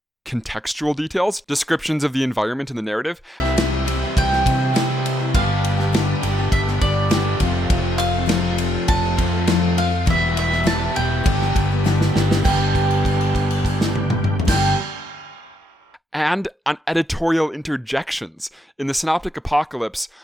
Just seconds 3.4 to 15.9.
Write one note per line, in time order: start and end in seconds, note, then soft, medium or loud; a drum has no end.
3.40 4.03 C2 loud
3.40 3.84 C3 medium
3.40 3.84 E3 loud
3.40 3.86 G3 loud
3.40 3.85 C4 loud
3.40 3.84 E4 loud
3.40 3.57 E4 soft
3.40 5.30 G4 medium
3.40 3.56 G4 medium
3.40 5.33 C5 medium
3.40 4.19 E5 medium
3.40 5.29 E5 medium
3.40 5.33 C6 medium
3.44 3.57 C4 soft
3.44 snare soft
3.57 3.86 C3 medium
3.57 3.85 G3 medium
3.57 3.87 C4 medium
3.57 3.87 E4 medium
3.57 3.88 G4 medium
3.57 snare loud
3.57 ride loud
3.85 4.72 C3 medium
3.85 4.73 E3 medium
3.85 4.01 G3 medium
3.85 4.02 C4 medium
3.85 4.72 E4 medium
3.85 ride medium
3.90 4.03 E4 medium
3.90 4.02 G4 medium
4.03 4.32 C4 soft
4.03 4.30 E4 medium
4.03 4.29 G4 medium
4.17 4.43 C2 medium
4.17 5.34 G5 loud
4.17 kick loud
4.17 ride loud
4.30 4.47 C4 soft
4.30 4.46 E4 soft
4.30 4.45 G4 medium
4.30 snare soft
4.45 5.36 C3 medium
4.45 4.74 G3 medium
4.45 4.74 C4 medium
4.45 4.75 E4 medium
4.45 4.75 G4 medium
4.45 kick medium
4.45 ride medium
4.74 5.19 C3 medium
4.74 5.32 E3 medium
4.74 5.19 G3 medium
4.74 5.19 C4 medium
4.74 5.20 E4 medium
4.74 5.18 G4 medium
4.74 snare loud
4.74 ride loud
5.06 ride medium
5.20 5.35 C4 soft
5.20 5.35 E4 medium
5.20 5.34 G4 medium
5.34 6.13 G1 medium
5.34 5.78 G2 medium
5.34 5.79 D3 medium
5.34 5.79 G3 medium
5.34 5.79 B3 medium
5.34 5.78 D4 medium
5.34 7.40 G4 medium
5.34 5.76 G4 medium
5.34 7.40 B4 medium
5.34 7.40 D5 medium
5.34 6.48 F5 medium
5.34 7.40 B5 medium
5.34 kick loud
5.34 ride loud
5.64 ride medium
5.78 5.92 G3 soft
5.78 5.93 B3 soft
5.78 5.93 D4 soft
5.78 5.93 G4 medium
5.78 snare soft
5.93 6.22 G2 medium
5.93 6.23 D3 medium
5.93 6.21 G3 medium
5.93 6.23 B3 medium
5.93 6.24 D4 medium
5.93 6.24 G4 loud
5.93 snare loud
5.93 ride loud
6.22 6.49 G1 medium
6.22 7.10 G2 medium
6.22 7.10 D3 medium
6.22 6.37 G3 medium
6.22 6.38 B3 medium
6.22 6.38 D4 medium
6.22 7.09 G4 medium
6.22 ride medium
6.26 6.37 G4 medium
6.39 6.69 G3 soft
6.39 6.68 B3 soft
6.39 6.67 D4 medium
6.39 6.66 G4 medium
6.52 6.78 G1 medium
6.52 6.61 E5 medium
6.52 kick loud
6.52 ride loud
6.67 6.80 G3 soft
6.67 6.82 B3 soft
6.67 6.82 D4 medium
6.67 6.82 G4 medium
6.67 snare soft
6.81 7.35 G1 loud
6.81 7.10 G3 medium
6.81 7.10 B3 medium
6.81 7.11 D4 medium
6.81 7.11 G4 medium
6.81 7.37 D5 medium
6.81 kick medium
6.81 ride medium
7.10 7.40 G2 medium
7.10 7.41 D3 medium
7.10 7.40 G3 loud
7.10 7.41 B3 medium
7.10 7.41 D4 medium
7.10 7.41 G4 medium
7.10 snare loud
7.10 ride loud
7.40 7.67 F1 loud
7.40 8.27 F2 loud
7.40 8.28 C3 medium
7.40 8.14 F3 medium
7.40 8.28 A3 loud
7.40 8.15 C4 medium
7.40 8.14 F4 loud
7.40 8.13 A4 medium
7.40 kick medium
7.40 ride medium
7.44 10.07 A4 medium
7.44 10.07 C5 medium
7.44 10.07 F5 medium
7.44 10.07 C6 medium
7.70 8.76 F1 medium
7.70 kick loud
7.70 ride loud
7.98 8.84 F5 loud
7.98 ride medium
8.14 8.25 C4 soft
8.14 8.27 F4 medium
8.14 8.27 A4 medium
8.26 9.16 F2 medium
8.26 9.16 C3 medium
8.26 8.55 F3 medium
8.26 8.57 C4 medium
8.26 8.58 F4 medium
8.26 8.59 A4 medium
8.26 snare loud
8.26 ride loud
8.30 9.17 A3 medium
8.30 9.17 C4 medium
8.56 9.02 F3 medium
8.56 9.03 C4 medium
8.56 9.03 F4 medium
8.56 ride medium
8.60 9.01 A4 medium
8.88 9.15 F1 loud
8.88 9.78 A5 loud
8.88 kick loud
8.88 ride loud
9.02 9.19 F4 medium
9.02 9.18 A4 medium
9.07 9.19 C4 soft
9.17 10.09 F2 medium
9.17 9.77 F2 medium
9.17 9.77 C3 medium
9.17 9.33 F3 medium
9.17 9.76 A3 medium
9.17 9.34 C4 medium
9.17 9.33 F4 medium
9.17 kick medium
9.17 ride medium
9.21 9.32 A4 medium
9.33 9.47 C4 soft
9.33 9.47 F4 medium
9.33 9.48 A4 medium
9.47 9.92 F3 loud
9.47 9.93 C4 medium
9.47 9.91 F4 loud
9.47 9.90 A4 loud
9.47 snare loud
9.47 ride loud
9.78 10.09 F5 loud
9.78 ride medium
9.91 10.07 F4 medium
9.91 10.07 A4 medium
9.95 10.07 C4 soft
10.06 10.87 E1 medium
10.06 10.94 E2 loud
10.06 10.94 B2 loud
10.06 10.51 E3 medium
10.06 10.51 G3 medium
10.06 10.51 B3 medium
10.06 10.50 E4 loud
10.06 10.48 G4 medium
10.06 12.43 B5 medium
10.06 kick loud
10.06 ride loud
10.10 12.44 G4 medium
10.10 11.26 B4 medium
10.10 11.26 E5 medium
10.10 10.37 E5 medium
10.37 10.67 E5 medium
10.37 ride medium
10.50 10.65 B3 soft
10.50 10.64 E4 soft
10.50 10.66 G4 medium
10.50 snare soft
10.64 10.95 E3 medium
10.64 10.93 G3 medium
10.64 10.95 B3 medium
10.64 10.95 E4 medium
10.64 10.96 G4 loud
10.64 10.96 A5 loud
10.64 snare loud
10.64 ride loud
10.94 11.23 E1 medium
10.94 11.25 E3 medium
10.94 11.24 G3 medium
10.94 11.24 B3 medium
10.94 11.25 E4 medium
10.94 11.25 G4 medium
10.94 12.11 G5 medium
10.94 ride medium
10.99 11.25 E2 medium
10.99 11.25 B2 medium
11.24 11.52 G1 medium
11.24 11.40 G2 medium
11.24 11.40 D3 medium
11.24 11.40 G3 medium
11.24 11.40 B3 medium
11.24 11.39 D4 medium
11.24 11.38 G4 medium
11.24 12.44 B4 medium
11.24 12.44 D5 medium
11.24 kick loud
11.24 ride loud
11.39 11.53 G3 soft
11.39 11.54 B3 medium
11.39 11.55 D4 soft
11.39 11.55 G4 medium
11.39 snare soft
11.54 12.09 G1 loud
11.54 11.70 G3 medium
11.54 11.70 B3 medium
11.54 11.71 D4 medium
11.54 11.69 G4 medium
11.54 kick medium
11.54 ride medium
11.70 11.85 G3 medium
11.70 11.85 B3 medium
11.70 11.85 D4 medium
11.70 11.85 G4 medium
11.84 12.29 G2 loud
11.84 12.30 D3 loud
11.84 12.30 G3 loud
11.84 12.30 B3 loud
11.84 12.29 D4 loud
11.84 12.27 G4 loud
11.84 snare medium
12.01 snare medium
12.14 12.42 G1 loud
12.14 12.45 G2 medium
12.14 12.44 D3 medium
12.14 12.41 G3 medium
12.14 12.43 B3 medium
12.14 12.43 D4 medium
12.14 12.43 G4 medium
12.14 snare loud
12.29 12.45 B3 medium
12.29 12.45 D4 medium
12.29 12.44 G4 medium
12.29 snare loud
12.33 12.45 G3 medium
12.43 14.36 G1 medium
12.43 14.45 G2 medium
12.43 14.47 D3 medium
12.43 14.49 G3 medium
12.43 14.36 G5 medium
12.43 kick loud
12.43 crash medium
12.47 14.50 B3 medium
12.47 14.37 D4 medium
12.47 14.51 D4 medium
12.47 14.37 G4 medium
12.47 14.52 G4 loud
12.47 14.37 B4 medium
12.47 14.37 G5 medium
12.75 kick medium
12.75 crash soft
12.91 crash medium
13.05 kick medium
13.05 crash medium
13.21 crash soft
13.35 kick medium
13.35 crash medium
13.51 crash medium
13.65 kick medium
13.65 crash medium
13.81 snare medium
13.96 high tom medium
14.10 mid tom medium
14.24 mid tom loud
14.40 floor tom loud
14.45 14.73 G1 loud
14.45 14.73 G2 medium
14.45 14.74 D3 medium
14.45 14.73 D4 medium
14.45 14.72 G4 medium
14.45 14.73 G5 medium
14.45 kick loud
14.45 snare loud
14.45 crash loud
14.49 14.75 G3 medium
14.49 14.75 B3 medium
14.49 14.76 D4 medium
14.49 14.77 G4 loud
14.49 14.73 B4 medium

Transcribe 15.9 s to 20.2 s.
and on editorial interjections. In the Synoptic Apocalypse,